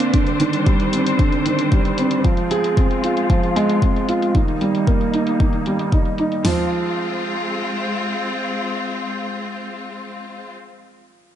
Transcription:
Already playing: upright piano D3 F3 A#3 C4 D4, string section A#3 C4 D4 F4 C5
0.00 closed hi-hat
0.14 upright piano D3, string section G3 C5, kick, closed hi-hat
0.27 closed hi-hat
0.40 upright piano D#3, closed hi-hat
0.53 closed hi-hat
0.66 upright piano G3, kick, closed hi-hat
0.80 closed hi-hat
0.93 upright piano C4, closed hi-hat
1.07 closed hi-hat
1.19 upright piano D3, kick, closed hi-hat
1.32 closed hi-hat
1.46 upright piano D#3, closed hi-hat
1.59 closed hi-hat
1.72 upright piano G3, kick, closed hi-hat
1.85 closed hi-hat
1.98 upright piano C4, closed hi-hat
2.11 closed hi-hat
2.24 upright piano F3, string section G#3 F4, kick, closed hi-hat
2.37 closed hi-hat
2.51 upright piano G#4, closed hi-hat
2.64 closed hi-hat
2.77 upright piano C4, kick, closed hi-hat
2.91 closed hi-hat
3.04 upright piano F4, closed hi-hat
3.17 closed hi-hat
3.30 upright piano F3, kick, closed hi-hat
3.43 closed hi-hat
3.56 upright piano G#3, closed hi-hat
3.70 closed hi-hat
3.82 upright piano C4, kick, closed hi-hat
3.96 closed hi-hat
4.09 upright piano F4, closed hi-hat
4.22 closed hi-hat
4.35 upright piano D#3, string section G3 A#3 D#4, kick, closed hi-hat
4.48 closed hi-hat
4.61 upright piano G3, closed hi-hat
4.75 closed hi-hat
4.87 upright piano A#3, kick, closed hi-hat
5.01 closed hi-hat
5.14 upright piano D#4, closed hi-hat
5.27 closed hi-hat
5.40 upright piano D#3, kick, closed hi-hat
5.53 closed hi-hat
5.66 upright piano G3, closed hi-hat
5.79 closed hi-hat
5.92 upright piano D#4, kick, closed hi-hat
6.05 closed hi-hat
6.18 upright piano D#4, closed hi-hat
6.32 closed hi-hat
6.45 upright piano F3, string section G#3 C4 F4, snare, floor tom, open hi-hat

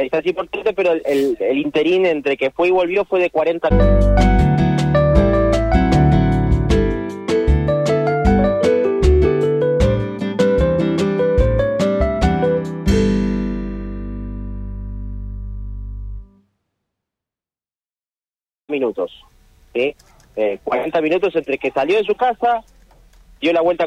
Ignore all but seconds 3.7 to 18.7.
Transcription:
Already playing: upright bass G1, nylon-string guitar G2 F#3 B3 E4, grand piano E4 A4 B4 F#5, tine electric piano B4
3.80 tine electric piano D5, closed hi-hat
4.01 closed hi-hat
4.17 nylon-string guitar F#3 B3 E4, tine electric piano F#5, cross-stick, closed hi-hat
4.38 upright bass D2, nylon-string guitar D3, kick, closed hi-hat
4.58 upright bass D2, nylon-string guitar F#3 B3 E4, closed hi-hat
4.78 cross-stick, closed hi-hat
4.95 tine electric piano D5, closed hi-hat
5.13 upright bass A1, nylon-string guitar A2 G3 C4 E4, grand piano E4 A4, kick, closed hi-hat
5.17 grand piano C5 G5
5.33 tine electric piano D5, closed hi-hat
5.53 tine electric piano E5, cross-stick, closed hi-hat
5.72 nylon-string guitar F#3 C4 E4, tine electric piano F#5, kick, closed hi-hat
5.90 upright bass D2, nylon-string guitar D3, grand piano E4 C5 D5, kick, cross-stick, closed hi-hat
5.96 grand piano F#5
6.12 upright bass A1, nylon-string guitar F#3 C4 E4, closed hi-hat
6.32 closed hi-hat
6.51 kick, closed hi-hat
6.69 upright bass G1, nylon-string guitar G3 B3 E4 A4, kick, cross-stick, closed hi-hat
6.90 closed hi-hat
7.09 closed hi-hat
7.28 nylon-string guitar B3 E4 A4, cross-stick, closed hi-hat
7.47 upright bass D2, nylon-string guitar D3, kick, closed hi-hat
7.67 tine electric piano D5, closed hi-hat
7.86 nylon-string guitar B3 E4 A4, tine electric piano E5, cross-stick, closed hi-hat
8.06 tine electric piano F5, closed hi-hat
8.25 upright bass G1, nylon-string guitar G3 B3 E4 A4, tine electric piano F#5, kick, closed hi-hat
8.39 tine electric piano C#5
8.44 tine electric piano D5, closed hi-hat
8.61 nylon-string guitar B3 E4 A4, tine electric piano A#4, cross-stick, closed hi-hat
8.65 tine electric piano B4
8.84 tine electric piano G4, closed hi-hat
9.02 upright bass D2, nylon-string guitar D3, tine electric piano F#4, kick, cross-stick, closed hi-hat
9.22 nylon-string guitar B3 E4 A4, tine electric piano G4, closed hi-hat
9.41 tine electric piano A4, closed hi-hat
9.61 tine electric piano B4, closed hi-hat
9.80 upright bass A1, nylon-string guitar A2 G3 C4 D4, tine electric piano C5, kick, cross-stick, closed hi-hat
9.99 closed hi-hat
10.19 nylon-string guitar G3 C4 D4, closed hi-hat
10.39 nylon-string guitar G3 C4 D4, tine electric piano B4, cross-stick
10.58 upright bass E2, nylon-string guitar E3, tine electric piano C5, kick, closed hi-hat
10.78 nylon-string guitar G3 C4 D4, tine electric piano E4, closed hi-hat
10.98 nylon-string guitar G3 C4 D4, tine electric piano G4, cross-stick, closed hi-hat
11.18 tine electric piano B4, closed hi-hat
11.38 upright bass A1, nylon-string guitar A2, tine electric piano C5, kick, closed hi-hat
11.58 tine electric piano C#5, closed hi-hat
11.79 nylon-string guitar G3 C4 D4, tine electric piano D5, cross-stick, closed hi-hat
12.00 tine electric piano E5, kick, closed hi-hat
12.21 upright bass E2, nylon-string guitar E3 G3 C4 D4, tine electric piano F#5, kick, cross-stick, closed hi-hat
12.42 tine electric piano B4, closed hi-hat
12.65 closed hi-hat
12.86 upright bass G1, nylon-string guitar G3 B3 E4, kick, crash
12.92 nylon-string guitar A4

